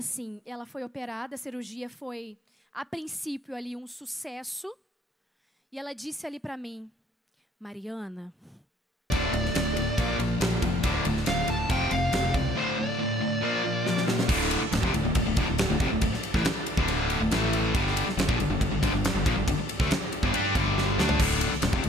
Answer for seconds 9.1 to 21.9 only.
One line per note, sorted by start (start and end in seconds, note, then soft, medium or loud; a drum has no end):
9.10 9.29 D1 medium
9.10 9.33 D2 medium
9.10 9.33 A2 loud
9.10 9.33 D3 loud
9.10 9.97 D4 medium
9.10 9.98 A4 medium
9.10 10.16 D5 medium
9.10 9.97 D5 medium
9.10 kick loud
9.10 ride loud
9.33 9.50 D1 loud
9.33 9.54 D2 medium
9.33 9.54 A2 medium
9.33 ride medium
9.45 snare soft
9.55 9.89 D1 medium
9.55 9.75 D2 medium
9.55 9.75 A2 medium
9.55 snare loud
9.55 ride medium
9.77 9.96 D2 medium
9.77 9.96 A2 medium
9.77 ride medium
9.97 10.15 A#1 medium
9.97 10.19 A#2 medium
9.97 10.19 F3 medium
9.97 10.83 A#3 medium
9.97 10.19 A#3 loud
9.97 10.83 F4 medium
9.97 10.83 C5 medium
9.97 kick loud
9.97 ride loud
10.19 10.36 A#1 loud
10.19 10.39 A#2 medium
10.19 10.39 F3 medium
10.19 ride medium
10.40 10.58 A#1 medium
10.40 10.61 A#2 medium
10.40 10.61 F3 medium
10.40 snare loud
10.40 ride medium
10.62 10.79 F1 loud
10.62 10.82 A#2 medium
10.62 10.83 F3 medium
10.62 kick medium
10.62 ride medium
10.83 11.01 D1 medium
10.83 11.05 D2 medium
10.83 11.05 A2 medium
10.83 11.05 D3 loud
10.83 11.70 D4 medium
10.83 11.69 A4 medium
10.83 11.70 D5 medium
10.83 kick loud
10.83 ride loud
11.05 11.23 D1 loud
11.05 11.26 D2 medium
11.05 11.26 A2 medium
11.05 ride medium
11.17 snare soft
11.26 11.44 D1 loud
11.26 11.47 D2 medium
11.26 11.47 A2 medium
11.26 11.48 F5 loud
11.26 snare loud
11.26 ride loud
11.48 11.65 D1 medium
11.48 11.68 D2 medium
11.48 11.68 A2 medium
11.48 11.70 A5 loud
11.48 ride medium
11.69 11.87 F1 loud
11.69 11.90 F2 loud
11.69 11.90 C3 loud
11.69 12.55 F3 medium
11.69 11.91 F3 loud
11.69 12.55 C4 medium
11.69 12.56 G4 medium
11.69 11.93 G5 loud
11.69 kick loud
11.69 ride loud
11.91 12.08 F1 medium
11.91 12.11 F2 medium
11.91 12.11 C3 medium
11.91 12.32 F5 loud
11.91 ride medium
12.13 12.30 F1 medium
12.13 12.33 F2 medium
12.13 12.33 C3 medium
12.13 snare loud
12.13 ride loud
12.34 12.51 C#2 medium
12.34 12.54 F2 medium
12.34 12.55 C3 medium
12.34 12.55 D5 medium
12.34 kick medium
12.34 ride medium
12.56 12.77 D2 loud
12.56 12.77 A2 loud
12.56 12.77 D3 loud
12.56 13.43 D4 medium
12.56 13.42 A4 medium
12.56 12.79 C5 medium
12.56 13.42 D5 medium
12.78 12.98 D2 medium
12.78 12.98 A2 medium
12.78 14.04 D5 medium
12.99 13.19 D2 medium
12.99 13.19 A2 medium
13.21 13.41 D2 medium
13.21 13.41 A2 medium
13.42 13.63 A#2 loud
13.42 13.63 F3 medium
13.42 13.63 A#3 loud
13.42 14.29 A#3 medium
13.42 14.28 F4 medium
13.42 14.28 C5 medium
13.65 13.84 A#2 medium
13.65 13.84 F3 medium
13.86 14.05 A#2 medium
13.86 14.06 F3 medium
13.86 snare medium
13.97 snare medium
14.07 14.27 A#2 medium
14.07 14.27 F3 medium
14.07 snare medium
14.19 snare medium
14.28 14.59 D1 medium
14.28 14.60 D2 medium
14.28 14.61 A2 loud
14.28 14.61 D3 loud
14.28 17.28 D4 medium
14.28 21.15 A4 medium
14.28 17.29 D5 medium
14.28 kick loud
14.28 crash loud
14.42 snare soft
14.51 ride medium
14.61 muted fingered electric bass stroke soft
14.61 muted overdriven electric guitar stroke medium
14.61 muted distorted electric guitar stroke medium
14.72 14.83 D1 medium
14.72 14.83 D2 medium
14.72 14.83 A2 medium
14.72 snare loud
14.72 ride loud
14.83 14.93 F1 loud
14.83 14.93 F2 medium
14.83 14.94 C3 loud
14.83 kick loud
14.94 15.04 D1 medium
14.94 15.04 D2 medium
14.94 15.04 A2 medium
14.94 ride medium
15.05 15.15 D1 loud
15.05 15.14 D2 medium
15.05 15.15 A2 medium
15.15 15.26 D1 medium
15.15 15.25 D2 medium
15.15 15.26 A2 medium
15.15 kick loud
15.15 ride loud
15.27 15.36 D1 medium
15.27 15.36 D2 medium
15.27 15.37 A2 medium
15.37 15.47 D1 medium
15.37 15.47 D2 medium
15.37 15.47 A2 loud
15.37 kick loud
15.37 ride medium
15.48 15.69 D1 medium
15.48 15.65 D2 medium
15.48 15.66 A2 medium
15.58 snare loud
15.58 ride loud
15.70 15.79 D1 medium
15.70 15.81 D2 medium
15.70 15.81 A2 medium
15.80 15.90 F1 loud
15.80 15.91 F2 loud
15.80 15.91 C3 loud
15.80 kick loud
15.80 ride medium
15.92 16.01 D1 medium
15.92 16.02 D2 medium
15.92 16.02 A2 medium
16.01 16.12 D1 medium
16.01 16.13 D2 medium
16.01 16.13 A2 medium
16.01 kick loud
16.01 ride loud
16.14 muted distorted electric guitar stroke medium
16.14 muted overdriven electric guitar stroke medium
16.14 snare soft
16.23 ride medium
16.34 16.44 A1 loud
16.34 16.45 A2 medium
16.34 16.45 E3 loud
16.34 kick loud
16.34 snare soft
16.45 muted fingered electric bass stroke soft
16.45 muted overdriven electric guitar stroke medium
16.45 muted distorted electric guitar stroke medium
16.45 snare loud
16.45 ride medium
16.66 ride medium
16.77 17.18 D1 loud
16.77 17.20 D2 loud
16.77 17.20 A2 loud
16.77 17.21 D3 loud
16.77 kick loud
16.88 ride loud
17.10 ride medium
17.20 17.31 D1 medium
17.20 17.31 D2 medium
17.20 17.31 A2 medium
17.30 17.71 A1 loud
17.30 17.74 A2 medium
17.30 17.74 E3 medium
17.30 17.73 A3 medium
17.30 17.75 A3 medium
17.30 17.74 E4 medium
17.30 snare loud
17.30 ride loud
17.53 ride medium
17.74 18.05 G1 loud
17.74 18.06 G2 medium
17.74 18.06 D3 loud
17.74 21.16 G3 medium
17.74 18.07 G3 loud
17.74 21.16 D4 medium
17.74 kick loud
17.74 ride loud
17.87 snare soft
17.97 ride loud
18.07 muted fingered electric bass stroke soft
18.07 muted overdriven electric guitar stroke medium
18.07 muted distorted electric guitar stroke medium
18.07 snare soft
18.17 18.27 G1 medium
18.17 18.28 G2 medium
18.17 18.28 D3 medium
18.17 snare loud
18.17 ride loud
18.28 18.38 A#1 medium
18.28 18.39 A#2 loud
18.28 18.39 F3 loud
18.28 kick loud
18.38 18.49 G1 medium
18.38 18.49 G2 medium
18.38 18.49 D3 medium
18.38 ride medium
18.50 18.60 G1 medium
18.50 18.59 G2 medium
18.50 18.60 D3 medium
18.60 18.70 G1 medium
18.60 18.70 G2 medium
18.60 18.70 D3 medium
18.60 kick loud
18.60 ride loud
18.71 18.81 G1 medium
18.71 18.81 G2 medium
18.71 18.82 D3 medium
18.83 18.92 G1 loud
18.83 18.92 G2 loud
18.83 18.93 D3 loud
18.83 kick loud
18.83 ride medium
18.93 19.13 G1 medium
18.93 19.10 G2 medium
18.93 19.11 D3 medium
19.05 snare loud
19.05 ride loud
19.14 19.24 G1 medium
19.14 19.26 G2 medium
19.14 19.26 D3 medium
19.26 19.35 A#1 loud
19.26 19.36 A#2 medium
19.26 19.36 F3 loud
19.26 kick loud
19.26 ride medium
19.36 19.46 G1 medium
19.36 19.46 G2 medium
19.36 19.47 D3 medium
19.48 19.57 G1 medium
19.48 19.58 G2 medium
19.48 19.58 D3 medium
19.48 kick loud
19.48 ride loud
19.58 muted fingered electric bass stroke soft
19.58 muted distorted electric guitar stroke medium
19.58 muted overdriven electric guitar stroke medium
19.69 ride medium
19.80 19.90 D2 loud
19.80 19.90 D3 loud
19.80 19.90 A3 loud
19.80 kick loud
19.80 snare soft
19.90 muted fingered electric bass stroke soft
19.90 muted distorted electric guitar stroke medium
19.90 muted overdriven electric guitar stroke medium
19.90 snare loud
19.90 ride loud
20.12 ride medium
20.23 20.32 G1 loud
20.23 20.33 G2 loud
20.23 20.34 D3 loud
20.23 kick loud
20.33 20.53 G2 loud
20.33 20.54 G3 loud
20.33 20.55 D4 loud
20.33 20.55 G4 loud
20.33 ride loud
20.55 20.95 G1 loud
20.55 20.98 G2 loud
20.55 20.97 D3 loud
20.55 20.98 G3 loud
20.55 kick loud
20.55 ride medium
20.78 snare medium
20.98 21.18 D2 loud
20.98 21.19 D3 medium
20.98 21.19 A3 loud
20.98 21.19 D4 loud
20.98 snare loud
21.09 floor tom loud
21.19 21.50 D1 medium
21.19 21.51 D2 loud
21.19 21.52 A2 loud
21.19 21.52 D3 loud
21.19 21.88 D4 medium
21.19 21.88 A4 medium
21.19 21.88 D5 medium
21.19 kick loud
21.19 crash loud
21.41 ride loud
21.52 muted fingered electric bass stroke soft
21.52 muted overdriven electric guitar stroke medium
21.52 muted distorted electric guitar stroke medium
21.52 snare soft
21.62 21.72 D1 medium
21.62 21.72 D2 medium
21.62 21.73 A2 medium
21.62 snare loud
21.62 ride loud
21.73 21.83 F1 loud
21.73 21.83 F2 medium
21.73 21.84 C3 loud
21.73 kick loud
21.83 21.88 D1 medium
21.83 21.88 D2 medium
21.83 21.88 A2 medium
21.83 ride medium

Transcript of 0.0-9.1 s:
assim: ela foi operada, a cirurgia foi, a princípio, ali um sucesso. E ela disse ali para mim: Mariana,